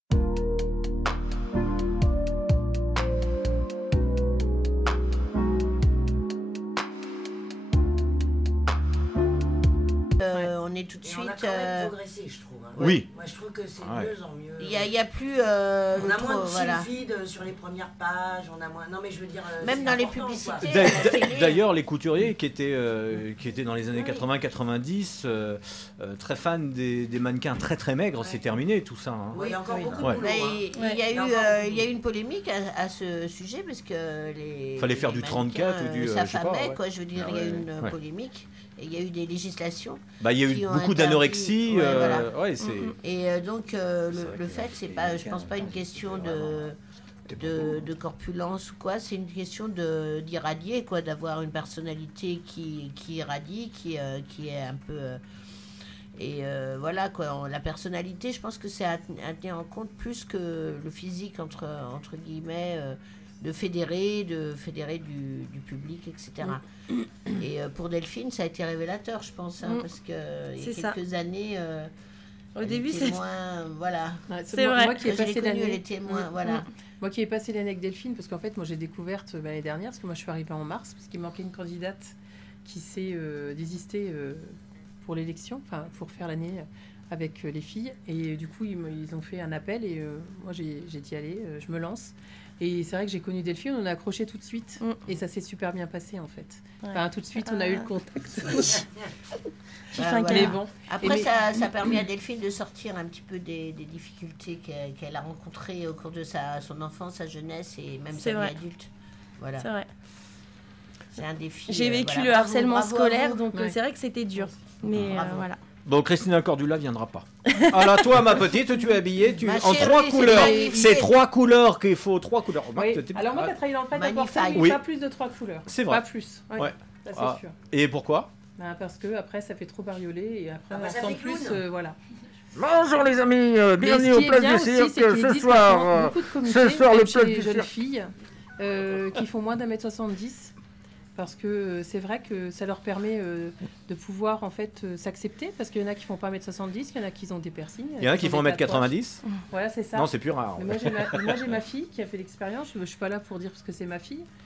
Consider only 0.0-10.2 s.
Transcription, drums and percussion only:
0, 0, Header, 1, 2, 480
1, 0, Start_track
1, 0, Tempo, 952381
1, 58, Time_signature, 4, 2, 24, 8
1, 5140, End_track
2, 0, Start_track
2, 0, Title_t, "Drums"
2, 57, Note_on_c, 9, 42, 84
2, 58, Note_on_c, 9, 36, 107
2, 108, Note_off_c, 9, 36, 0
2, 108, Note_off_c, 9, 42, 0
2, 184, Note_on_c, 9, 42, 37
2, 234, Note_off_c, 9, 42, 0
2, 298, Note_on_c, 9, 42, 62
2, 348, Note_off_c, 9, 42, 0
2, 424, Note_on_c, 9, 42, 37
2, 475, Note_off_c, 9, 42, 0
2, 537, Note_on_c, 9, 39, 108
2, 537, Note_on_c, 9, 42, 87
2, 588, Note_off_c, 9, 39, 0
2, 588, Note_off_c, 9, 42, 0
2, 663, Note_on_c, 9, 42, 35
2, 714, Note_off_c, 9, 42, 0
2, 904, Note_on_c, 9, 42, 37
2, 954, Note_off_c, 9, 42, 0
2, 1018, Note_on_c, 9, 36, 102
2, 1018, Note_on_c, 9, 42, 85
2, 1068, Note_off_c, 9, 36, 0
2, 1069, Note_off_c, 9, 42, 0
2, 1144, Note_on_c, 9, 42, 37
2, 1195, Note_off_c, 9, 42, 0
2, 1258, Note_on_c, 9, 36, 97
2, 1258, Note_on_c, 9, 42, 61
2, 1308, Note_off_c, 9, 36, 0
2, 1308, Note_off_c, 9, 42, 0
2, 1384, Note_on_c, 9, 42, 38
2, 1434, Note_off_c, 9, 42, 0
2, 1498, Note_on_c, 9, 39, 106
2, 1498, Note_on_c, 9, 42, 88
2, 1548, Note_off_c, 9, 39, 0
2, 1548, Note_off_c, 9, 42, 0
2, 1624, Note_on_c, 9, 42, 36
2, 1674, Note_off_c, 9, 42, 0
2, 1737, Note_on_c, 9, 42, 63
2, 1788, Note_off_c, 9, 42, 0
2, 1863, Note_on_c, 9, 42, 36
2, 1913, Note_off_c, 9, 42, 0
2, 1977, Note_on_c, 9, 42, 87
2, 1978, Note_on_c, 9, 36, 109
2, 2027, Note_off_c, 9, 42, 0
2, 2028, Note_off_c, 9, 36, 0
2, 2103, Note_on_c, 9, 42, 38
2, 2153, Note_off_c, 9, 42, 0
2, 2217, Note_on_c, 9, 42, 64
2, 2267, Note_off_c, 9, 42, 0
2, 2342, Note_on_c, 9, 42, 38
2, 2393, Note_off_c, 9, 42, 0
2, 2456, Note_on_c, 9, 39, 110
2, 2456, Note_on_c, 9, 42, 89
2, 2507, Note_off_c, 9, 39, 0
2, 2507, Note_off_c, 9, 42, 0
2, 2583, Note_on_c, 9, 42, 36
2, 2633, Note_off_c, 9, 42, 0
2, 2822, Note_on_c, 9, 42, 39
2, 2873, Note_off_c, 9, 42, 0
2, 2936, Note_on_c, 9, 42, 85
2, 2937, Note_on_c, 9, 36, 108
2, 2987, Note_off_c, 9, 42, 0
2, 2988, Note_off_c, 9, 36, 0
2, 3063, Note_on_c, 9, 42, 36
2, 3114, Note_off_c, 9, 42, 0
2, 3177, Note_on_c, 9, 42, 61
2, 3227, Note_off_c, 9, 42, 0
2, 3303, Note_on_c, 9, 42, 37
2, 3353, Note_off_c, 9, 42, 0
2, 3417, Note_on_c, 9, 39, 114
2, 3417, Note_on_c, 9, 42, 88
2, 3467, Note_off_c, 9, 39, 0
2, 3467, Note_off_c, 9, 42, 0
2, 3543, Note_on_c, 9, 42, 36
2, 3593, Note_off_c, 9, 42, 0
2, 3657, Note_on_c, 9, 42, 62
2, 3707, Note_off_c, 9, 42, 0
2, 3783, Note_on_c, 9, 42, 36
2, 3833, Note_off_c, 9, 42, 0
2, 3897, Note_on_c, 9, 36, 111
2, 3897, Note_on_c, 9, 42, 84
2, 3947, Note_off_c, 9, 42, 0
2, 3948, Note_off_c, 9, 36, 0
2, 4023, Note_on_c, 9, 42, 36
2, 4073, Note_off_c, 9, 42, 0
2, 4136, Note_on_c, 9, 42, 62
2, 4187, Note_off_c, 9, 42, 0
2, 4263, Note_on_c, 9, 42, 37
2, 4313, Note_off_c, 9, 42, 0
2, 4377, Note_on_c, 9, 39, 109
2, 4377, Note_on_c, 9, 42, 86
2, 4428, Note_off_c, 9, 39, 0
2, 4428, Note_off_c, 9, 42, 0
2, 4503, Note_on_c, 9, 42, 34
2, 4553, Note_off_c, 9, 42, 0
2, 4743, Note_on_c, 9, 42, 38
2, 4793, Note_off_c, 9, 42, 0
2, 4857, Note_on_c, 9, 42, 84
2, 4858, Note_on_c, 9, 36, 110
2, 4907, Note_off_c, 9, 42, 0
2, 4908, Note_off_c, 9, 36, 0
2, 4983, Note_on_c, 9, 42, 37
2, 5034, Note_off_c, 9, 42, 0
2, 5098, Note_on_c, 9, 36, 102
2, 5098, Note_on_c, 9, 42, 60
2, 5140, Note_off_c, 9, 36, 0
2, 5140, Note_off_c, 9, 42, 0
2, 5140, End_track
0, 0, End_of_file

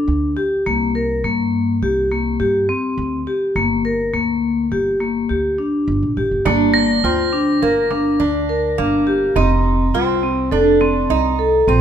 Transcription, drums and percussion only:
0, 0, Header, 1, 2, 480
1, 0, Start_track
1, 0, Key_signature, -2, "minor"
1, 0, Tempo, 580271
1, 543, Time_signature, 5, 2, 24, 8
1, 9763, End_track
2, 0, Start_track
2, 0, Title_t, "Frame drum"
2, 5339, Note_on_c, 9, 64, 58
2, 5422, Note_off_c, 9, 64, 0
2, 5822, Note_on_c, 9, 64, 17
2, 5905, Note_off_c, 9, 64, 0
2, 6058, Note_on_c, 9, 64, 17
2, 6141, Note_off_c, 9, 64, 0
2, 6300, Note_on_c, 9, 64, 16
2, 6383, Note_off_c, 9, 64, 0
2, 6540, Note_on_c, 9, 64, 44
2, 6623, Note_off_c, 9, 64, 0
2, 7498, Note_on_c, 9, 64, 15
2, 7581, Note_off_c, 9, 64, 0
2, 7740, Note_on_c, 9, 64, 51
2, 7822, Note_off_c, 9, 64, 0
2, 8218, Note_on_c, 9, 64, 17
2, 8301, Note_off_c, 9, 64, 0
2, 8463, Note_on_c, 9, 64, 17
2, 8546, Note_off_c, 9, 64, 0
2, 8940, Note_on_c, 9, 64, 40
2, 9022, Note_off_c, 9, 64, 0
2, 9763, End_track
0, 0, End_of_file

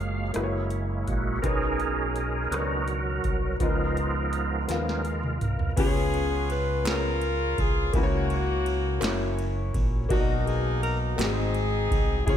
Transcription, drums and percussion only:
0, 0, Header, 1, 2, 480
1, 0, Start_track
1, 0, Tempo, 722022
1, 955, Time_signature, 6, 3, 24, 8
1, 8218, End_track
2, 0, Start_track
2, 0, Title_t, "Drums"
2, 226, Note_on_c, 9, 42, 74
2, 239, Note_on_c, 9, 37, 75
2, 293, Note_off_c, 9, 42, 0
2, 305, Note_off_c, 9, 37, 0
2, 468, Note_on_c, 9, 42, 42
2, 535, Note_off_c, 9, 42, 0
2, 715, Note_on_c, 9, 42, 38
2, 717, Note_on_c, 9, 36, 65
2, 781, Note_off_c, 9, 42, 0
2, 783, Note_off_c, 9, 36, 0
2, 955, Note_on_c, 9, 36, 89
2, 955, Note_on_c, 9, 42, 65
2, 1021, Note_off_c, 9, 42, 0
2, 1022, Note_off_c, 9, 36, 0
2, 1194, Note_on_c, 9, 42, 35
2, 1260, Note_off_c, 9, 42, 0
2, 1433, Note_on_c, 9, 42, 43
2, 1500, Note_off_c, 9, 42, 0
2, 1676, Note_on_c, 9, 42, 72
2, 1689, Note_on_c, 9, 37, 90
2, 1743, Note_off_c, 9, 42, 0
2, 1756, Note_off_c, 9, 37, 0
2, 1912, Note_on_c, 9, 42, 39
2, 1978, Note_off_c, 9, 42, 0
2, 2154, Note_on_c, 9, 42, 38
2, 2159, Note_on_c, 9, 36, 74
2, 2220, Note_off_c, 9, 42, 0
2, 2225, Note_off_c, 9, 36, 0
2, 2394, Note_on_c, 9, 42, 59
2, 2396, Note_on_c, 9, 36, 95
2, 2461, Note_off_c, 9, 42, 0
2, 2463, Note_off_c, 9, 36, 0
2, 2640, Note_on_c, 9, 42, 36
2, 2706, Note_off_c, 9, 42, 0
2, 2877, Note_on_c, 9, 42, 48
2, 2944, Note_off_c, 9, 42, 0
2, 3116, Note_on_c, 9, 42, 83
2, 3129, Note_on_c, 9, 38, 40
2, 3182, Note_off_c, 9, 42, 0
2, 3196, Note_off_c, 9, 38, 0
2, 3252, Note_on_c, 9, 38, 47
2, 3319, Note_off_c, 9, 38, 0
2, 3355, Note_on_c, 9, 42, 39
2, 3422, Note_off_c, 9, 42, 0
2, 3480, Note_on_c, 9, 47, 52
2, 3546, Note_off_c, 9, 47, 0
2, 3599, Note_on_c, 9, 42, 38
2, 3599, Note_on_c, 9, 45, 76
2, 3665, Note_off_c, 9, 42, 0
2, 3665, Note_off_c, 9, 45, 0
2, 3718, Note_on_c, 9, 43, 72
2, 3785, Note_off_c, 9, 43, 0
2, 3838, Note_on_c, 9, 51, 64
2, 3839, Note_on_c, 9, 36, 121
2, 3839, Note_on_c, 9, 49, 100
2, 3904, Note_off_c, 9, 51, 0
2, 3905, Note_off_c, 9, 49, 0
2, 3906, Note_off_c, 9, 36, 0
2, 4080, Note_on_c, 9, 51, 37
2, 4147, Note_off_c, 9, 51, 0
2, 4320, Note_on_c, 9, 51, 49
2, 4386, Note_off_c, 9, 51, 0
2, 4557, Note_on_c, 9, 51, 72
2, 4560, Note_on_c, 9, 39, 98
2, 4570, Note_on_c, 9, 38, 100
2, 4624, Note_off_c, 9, 51, 0
2, 4626, Note_off_c, 9, 39, 0
2, 4636, Note_off_c, 9, 38, 0
2, 4797, Note_on_c, 9, 51, 44
2, 4863, Note_off_c, 9, 51, 0
2, 5040, Note_on_c, 9, 51, 43
2, 5041, Note_on_c, 9, 36, 92
2, 5107, Note_off_c, 9, 36, 0
2, 5107, Note_off_c, 9, 51, 0
2, 5275, Note_on_c, 9, 51, 62
2, 5277, Note_on_c, 9, 36, 106
2, 5342, Note_off_c, 9, 51, 0
2, 5343, Note_off_c, 9, 36, 0
2, 5519, Note_on_c, 9, 51, 38
2, 5586, Note_off_c, 9, 51, 0
2, 5758, Note_on_c, 9, 51, 47
2, 5825, Note_off_c, 9, 51, 0
2, 5994, Note_on_c, 9, 39, 103
2, 5998, Note_on_c, 9, 51, 74
2, 6011, Note_on_c, 9, 38, 102
2, 6060, Note_off_c, 9, 39, 0
2, 6065, Note_off_c, 9, 51, 0
2, 6077, Note_off_c, 9, 38, 0
2, 6240, Note_on_c, 9, 51, 43
2, 6306, Note_off_c, 9, 51, 0
2, 6478, Note_on_c, 9, 36, 96
2, 6478, Note_on_c, 9, 51, 44
2, 6544, Note_off_c, 9, 36, 0
2, 6545, Note_off_c, 9, 51, 0
2, 6716, Note_on_c, 9, 36, 118
2, 6717, Note_on_c, 9, 51, 68
2, 6783, Note_off_c, 9, 36, 0
2, 6784, Note_off_c, 9, 51, 0
2, 6964, Note_on_c, 9, 51, 35
2, 7030, Note_off_c, 9, 51, 0
2, 7201, Note_on_c, 9, 51, 48
2, 7268, Note_off_c, 9, 51, 0
2, 7438, Note_on_c, 9, 39, 93
2, 7441, Note_on_c, 9, 51, 82
2, 7453, Note_on_c, 9, 38, 111
2, 7504, Note_off_c, 9, 39, 0
2, 7507, Note_off_c, 9, 51, 0
2, 7520, Note_off_c, 9, 38, 0
2, 7675, Note_on_c, 9, 51, 42
2, 7742, Note_off_c, 9, 51, 0
2, 7921, Note_on_c, 9, 36, 88
2, 7923, Note_on_c, 9, 51, 44
2, 7987, Note_off_c, 9, 36, 0
2, 7990, Note_off_c, 9, 51, 0
2, 8159, Note_on_c, 9, 36, 114
2, 8161, Note_on_c, 9, 51, 71
2, 8218, Note_off_c, 9, 36, 0
2, 8218, Note_off_c, 9, 51, 0
2, 8218, End_track
0, 0, End_of_file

